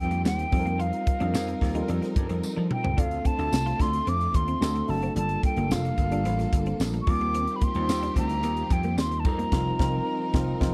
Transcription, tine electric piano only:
Already playing: G3 C4 D#4 F4 A#4
0.52 G3 C4 D#4 F4 A4
0.59 A#4
1.20 G3 C4 D#4 F4 A#4
1.75 G3 C4 D#4 F4 A4
1.83 A#4
2.97 A3 C4 D4 F4 A4
3.38 A3 C4 D4 F4 A4
4.60 A3 C4 D4 F#4 A4
4.88 A3 C4 D4 F#4 A4
5.15 G3 A#3 D4 F4 A4
5.56 G3 A3 D4 F4 A4
5.63 A#3
6.11 G3 A#3 D4 F4 A4
7.06 G3 C4 D#4 F4 A#4
7.75 G3 C4 D#4 F4 C5
9.24 G3 C4 D#4 F4 A4
9.32 A#4
9.52 C4 D#4 F4
9.60 A#4
9.79 C4 D#4 F4 A#4
10.34 C4 D#4 F4 A#4
10.60 C4 D#4 F4 A#4

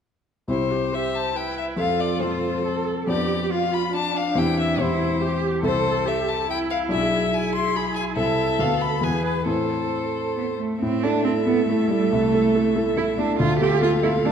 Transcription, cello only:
0.94 G4
1.37 E4
1.80 F4
2.66 A4
3.09 G4
3.51 F4
3.94 D4
4.36 E4
5.22 G4
5.63 A4
6.06 G4
6.49 E4
7.34 E4
7.76 G#4
8.19 A4
9.04 G#4
9.47 A4
10.37 B3
10.59 A3
10.81 C4
11.03 D4
11.24 C4
11.46 B3
11.68 A3
11.90 G3
12.12 A3
12.97 E4
13.18 D4
13.40 F4
13.60 G4
13.82 F4
14.03 E4
14.25 D4

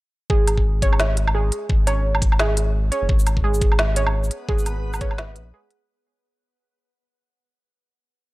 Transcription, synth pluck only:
0.30 G#4
0.82 C#5
1.35 G#4
1.87 C#5
2.39 G#4
2.92 C#5
3.44 G#4
3.96 C#5
4.49 G#4
5.01 C#5
5.54 G#4

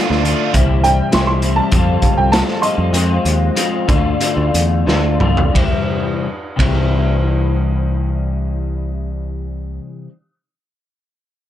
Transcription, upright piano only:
0.84 G5
1.14 C6
1.27 C6
1.56 A5
2.17 G5
2.32 A5
2.62 D#5 C6

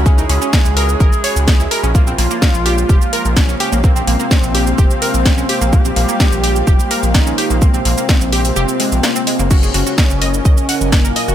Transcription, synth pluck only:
0.06 C#4
0.18 D#4
0.29 C#4
0.42 C#4
0.77 A#4
1.00 A#4
1.24 C#5
1.60 E4
1.71 A#4
1.83 C#4
1.95 A#3
2.07 C4
2.18 A#3
2.31 A#3
2.66 G4
2.89 G4
3.13 A#4
3.49 C#4
3.60 G4
3.72 A#3
3.84 A#3
3.96 C4
4.07 A#3
4.20 A#3
4.55 G4
4.78 G4
5.02 A#4
5.38 C#4
5.49 G4
5.61 A#3
5.73 A#3
5.85 C4
5.96 A#3
6.09 A#3
6.44 G4
6.67 G4
6.91 A#4
7.27 C#4
7.38 G4
7.50 A#3
7.62 A#3
7.74 C4
7.85 A#3
7.98 A#3
8.33 G4
8.56 G4
8.80 G#3
9.03 A#3
9.16 C4
9.27 G#3
9.39 A#3
9.51 F#4
9.63 G#4
9.74 F#4
9.87 F#4
10.22 D#5
10.45 D#5
10.69 F#5
11.05 A#4
11.16 D#5
11.28 F#4

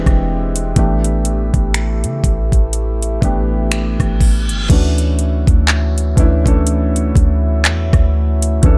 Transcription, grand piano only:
Already playing: E3 G#3 C4 D4 G4
0.75 E3 A3 B3 D4 G4
3.21 E3 A3 B3 D4 G4
4.69 E3 A3 C#4 D4 F#4
6.16 E3 A3 C#4 D4 E4
6.44 E3 A3 C#4 D4 A4
8.62 E3 A3 C#4 D4 A4

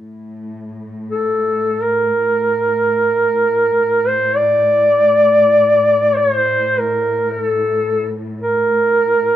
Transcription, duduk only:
1.11 A4
1.82 A#4
4.08 C5
4.37 D5
6.17 C#5
6.36 C5
6.79 A#4
7.31 A#4
7.43 A4
8.42 A#4

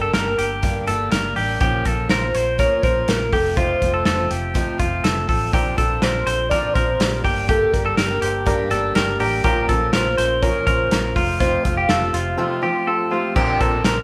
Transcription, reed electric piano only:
5.54 C4 D4 A#4
5.78 C4 D4 A4
6.02 C4 D4 F4
6.26 C4 D4 A4
6.51 C4 D4 C5
6.76 C4 D4 A#4
7.00 C4 D4 G4
7.24 D4 G4 A#4
7.73 D4 G4 A#4
7.98 D4 G4 A#4
8.23 D4 G4 C5
8.47 D4 G4 A#4
8.71 D4 G4 A4
8.95 D4 G4 A#4
9.20 D4 G4 A#4
9.44 C#4 F4 A#4
9.69 C#4 F4 A#4
9.93 C#4 F4 C5
10.18 C#4 F4 A#4
10.42 C#4 F4 A#4
10.67 C#4 F4 A#4
10.91 C#4 F4 A#4
11.16 C4 F4 A4
11.65 C4 F4 A4
11.89 C4 F4 G4
12.14 C4 F4 C5
12.37 C4 F4 A4
12.62 C4 F4 C5
12.87 C4 F4 A4
13.11 C4 F4 G4
13.36 C4 D4 A#4
13.61 C4 D4 A#4
13.85 C4 D4 A#4

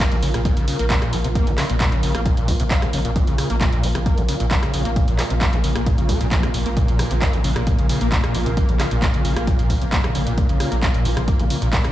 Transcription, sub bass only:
0.12 A#1
0.23 A#1
0.34 A#1
0.57 A#1
0.79 A#1
1.13 A#1
1.24 A#1
1.47 A#1
1.70 A#1
1.92 A#1
2.03 A#1
2.15 A#1
2.37 A#1
2.60 A#1
2.93 A#1
3.05 A#1
3.27 A#1
3.50 A#1
3.73 A#1
3.83 A#1
3.95 A#1
4.18 A#1
4.40 A#1
4.74 A#1
4.85 A#1
5.08 A#1
5.30 A#1
5.53 A#1
5.64 A#1
5.75 A#1
5.98 A#1
6.21 A#1
6.54 A#1
6.66 A#1
6.88 A#1
7.11 A#1
7.33 A#1
7.44 A#1
7.56 A#1
7.78 A#1
8.01 A#1
8.34 A#1
8.46 A#1
8.69 A#1
8.91 A#1
9.14 A#1
9.25 A#1
9.36 A#1
9.59 A#1
9.82 A#1
10.15 A#1
10.27 A#1
10.49 A#1
10.72 A#1
10.94 A#1
11.05 A#1
11.17 A#1
11.39 A#1
11.62 A#1

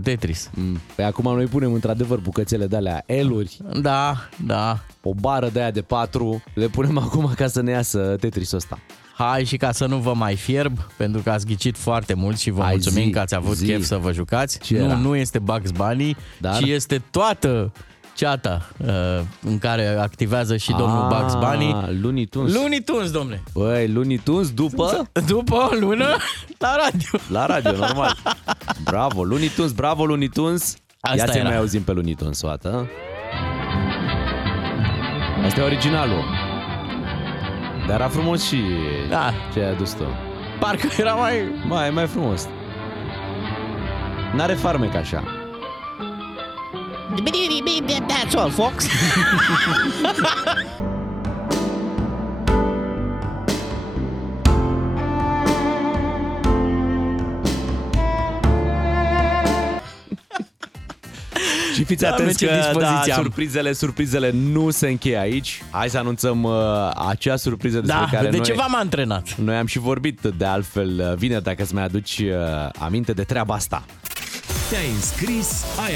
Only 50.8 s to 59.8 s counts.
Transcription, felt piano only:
Already playing: G2 D3 G3 B3 D4 A4
51.48 G3 B3 D4 E4
52.47 G3 B3 D4 A4
54.46 C3 F3 A3 C4 A4
55.44 F3 A3 C4 A4
56.44 F3 A3 C4 A4
58.44 A2 F3 A3 D4 A4
59.43 F3 A3 D4 A4

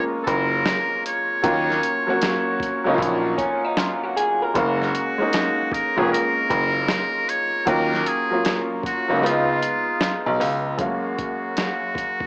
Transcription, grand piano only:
0.27 F#1
1.44 D#2
2.86 C#2
2.99 A#1
4.55 F#1
5.98 F1
6.50 F#1
7.67 D#2
9.10 C#2
9.23 C#2
10.26 B1
10.40 C#2

